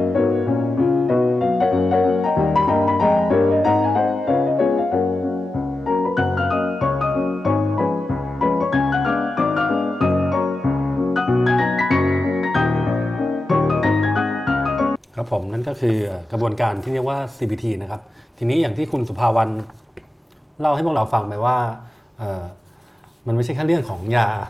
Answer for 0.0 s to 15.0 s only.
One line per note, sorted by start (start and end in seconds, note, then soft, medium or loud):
0.15 0.40 G#2 medium
0.15 0.41 B3 medium
0.15 0.63 F#4 medium
0.15 0.63 A#4 medium
0.15 0.58 C#5 medium
0.47 0.72 A#2 medium
0.47 0.72 C#4 medium
0.77 1.03 C#3 medium
0.77 1.04 F4 medium
1.08 1.36 B2 medium
1.08 1.28 D#4 medium
1.08 1.39 F#4 medium
1.08 1.39 B4 medium
1.08 1.36 D#5 medium
1.41 1.58 F#3 soft
1.41 1.59 B3 soft
1.41 1.58 F5 medium
1.60 1.91 A#4 medium
1.60 1.91 C#5 medium
1.60 1.88 F#5 medium
1.71 1.99 F#2 medium
1.71 1.91 A#3 soft
1.91 2.22 A#4 medium
1.91 2.22 C#5 medium
1.91 2.19 F#5 medium
2.04 2.21 F#3 medium
2.04 2.22 A#3 soft
2.04 2.22 C#4 medium
2.24 2.55 D#5 medium
2.24 2.54 G5 medium
2.24 2.51 A#5 medium
2.36 2.62 D#2 medium
2.36 2.63 G3 medium
2.56 2.66 B5 loud
2.67 2.93 G2 medium
2.67 2.95 A#3 medium
2.67 2.87 D#5 medium
2.67 2.87 G5 medium
2.67 2.85 A#5 medium
2.88 2.98 B5 medium
3.00 3.25 F2 medium
3.00 3.27 G#3 medium
3.00 3.30 D#5 medium
3.00 3.30 G5 medium
3.00 3.27 A#5 loud
3.30 3.56 G2 medium
3.30 3.57 A#3 medium
3.30 3.50 G4 medium
3.30 3.50 A#4 medium
3.30 3.48 C#5 medium
3.51 3.61 D#5 medium
3.64 3.91 G#2 medium
3.64 3.83 C4 soft
3.64 3.83 D#5 medium
3.64 3.83 F#5 medium
3.64 3.81 A#5 loud
3.84 3.94 G#5 medium
3.95 4.13 G#3 soft
3.95 4.13 C4 soft
3.95 4.13 D#4 soft
3.95 4.25 C5 medium
3.95 4.25 D#5 medium
3.95 4.22 F#5 medium
4.27 4.54 C#3 medium
4.27 4.46 F4 soft
4.27 4.46 B4 medium
4.27 4.46 C#5 medium
4.27 4.44 F5 medium
4.46 4.57 D#5 medium
4.59 4.77 G#3 soft
4.59 4.77 B3 soft
4.59 4.77 C#4 soft
4.59 4.78 F4 medium
4.59 4.78 G#4 medium
4.59 4.76 C#5 medium
4.78 4.89 F5 medium
4.91 5.18 F#2 medium
4.91 5.10 A#3 soft
4.91 5.83 A#4 soft
4.91 5.83 C#5 soft
4.91 5.72 F#5 medium
5.22 5.40 F#3 soft
5.22 5.40 A#3 soft
5.22 5.40 C#4 soft
5.54 5.81 C#2 soft
5.86 6.04 F#3 soft
5.86 6.04 A#3 soft
5.86 6.05 C#4 soft
5.86 6.05 A#4 medium
5.86 6.03 A#5 medium
6.05 6.17 B4 soft
6.05 6.16 B5 soft
6.17 6.45 F#1 medium
6.17 6.45 F#2 medium
6.17 6.37 F#5 medium
6.17 6.34 F#6 medium
6.37 6.49 F5 medium
6.37 6.48 F6 medium
6.50 6.68 F#3 soft
6.50 6.68 A#3 soft
6.50 6.69 C#4 soft
6.50 6.80 D#5 soft
6.50 6.77 D#6 medium
6.81 7.08 C#2 medium
6.81 7.09 C#3 medium
6.81 7.00 C#5 medium
6.81 6.98 C#6 medium
7.01 7.43 D#5 medium
7.01 7.39 D#6 medium
7.14 7.31 F#3 soft
7.14 7.32 A#3 soft
7.14 7.32 C#4 soft
7.44 7.72 G#1 soft
7.44 7.72 G#2 medium
7.44 7.75 C#5 medium
7.44 7.75 G#5 medium
7.44 7.72 C#6 medium
7.78 7.96 F3 soft
7.78 7.96 G#3 soft
7.78 7.96 C#4 soft
7.78 8.27 B4 medium
7.78 8.26 G#5 soft
7.78 8.21 B5 medium
8.08 8.36 C#2 medium
8.08 8.36 C#3 medium
8.41 8.59 F3 soft
8.41 8.59 G#3 soft
8.41 8.59 C#4 medium
8.41 8.60 B4 medium
8.41 8.58 B5 medium
8.60 8.72 C#5 medium
8.60 8.71 C#6 medium
8.72 9.00 C#2 medium
8.72 9.00 C#3 medium
8.72 8.92 G#5 medium
8.72 8.90 G#6 medium
8.92 9.04 F#5 medium
8.92 9.03 F#6 medium
9.04 9.23 G#3 soft
9.04 9.23 B3 soft
9.04 9.23 D4 soft
9.04 9.35 F5 medium
9.04 9.35 D6 medium
9.04 9.32 F6 medium
9.37 9.64 G#1 medium
9.37 9.64 G#2 medium
9.37 9.56 D5 medium
9.37 9.54 D6 medium
9.56 9.98 F5 medium
9.56 9.98 D6 medium
9.56 9.94 F6 medium
9.69 9.86 G#3 soft
9.69 9.87 B3 medium
9.69 9.87 D4 medium
10.01 10.28 F#1 medium
10.01 10.28 F#2 medium
10.01 10.31 D#5 medium
10.01 10.28 D#6 medium
10.32 10.50 F#3 soft
10.32 10.50 A#3 soft
10.32 10.50 C#4 soft
10.32 10.81 C#5 soft
10.32 10.81 A#5 medium
10.32 10.76 C#6 medium
10.64 10.91 C#2 medium
10.64 10.91 C#3 medium
10.96 11.14 F#3 soft
10.96 11.14 A#3 soft
10.96 11.14 C#4 medium
11.16 11.46 F#5 medium
11.16 11.46 D#6 medium
11.16 11.43 F#6 medium
11.27 11.55 B1 medium
11.27 11.55 B2 medium
11.46 11.59 G#5 medium
11.46 11.57 G#6 loud
11.58 11.76 F#3 soft
11.58 11.77 B3 soft
11.58 11.77 D#4 soft
11.58 11.78 A#5 medium
11.58 11.76 A#6 medium
11.79 11.91 B5 medium
11.79 11.89 B6 medium
11.90 12.18 F#1 medium
11.90 12.18 F#2 medium
11.90 12.39 C#6 medium
11.90 12.40 A#6 medium
11.90 12.35 C#7 medium
12.23 12.41 F#3 medium
12.23 12.41 A#3 soft
12.23 12.41 C#4 soft
12.43 12.55 A#5 medium
12.43 12.54 A#6 medium
12.54 12.80 D#1 medium
12.54 12.80 D#2 medium
12.54 13.47 G5 medium
12.54 13.47 D#6 medium
12.54 13.36 G6 medium
12.86 13.12 A#1 medium
13.18 13.36 A#3 soft
13.18 13.36 C#4 soft
13.18 13.36 D#4 soft
13.50 13.76 D#1 medium
13.50 13.76 D#2 medium
13.50 13.69 C#5 medium
13.50 13.67 C#6 medium
13.70 13.82 D#5 medium
13.70 13.80 D#6 medium
13.83 14.10 G#1 medium
13.83 14.10 G#2 medium
13.83 14.02 A#5 medium
13.83 14.00 A#6 loud
14.03 14.15 G#5 medium
14.03 14.13 G#6 medium
14.15 14.33 G#3 soft
14.15 14.33 C4 soft
14.15 14.33 D#4 soft
14.15 14.45 F#5 medium
14.15 14.45 D#6 medium
14.15 14.42 F#6 medium
14.47 14.74 C#2 medium
14.47 14.74 C#3 medium
14.47 14.66 F5 medium
14.47 14.64 F6 medium
14.65 14.78 D#5 medium
14.65 14.76 D#6 medium
14.78 14.96 G#3 soft
14.78 14.96 B3 soft
14.78 14.96 C#4 soft
14.78 14.96 C#5 medium
14.78 14.95 C#6 medium